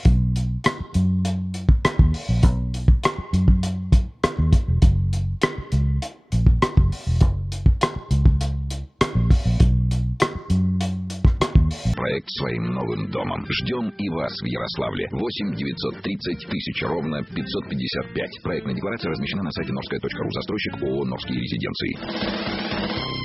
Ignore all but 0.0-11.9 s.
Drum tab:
HH |x-x-x-x-x-x-x-o-|x-x-x-x-x-x-x-x-|x-x-x-x-x-x-x-o-|x-x-x-x-x-x-x-o-|
SD |----r-------r---|----r-------r---|----r-------r---|----r-------r---|
BD |o----------o-o--|o--o---o--o---o-|o----------o-o--|o--o---o------o-|

HH |x-x-x-x-x-x-x-o-|
SD |----r------rr---|
BD |o----------o-o--|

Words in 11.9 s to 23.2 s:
проект своим новым домом. Ждем и вас в Ярославле. 8 930 тысяч ровно 555. Проектная декларация размещена на сайте norskaya.ru. Застройщик ООО «Норские резиденции».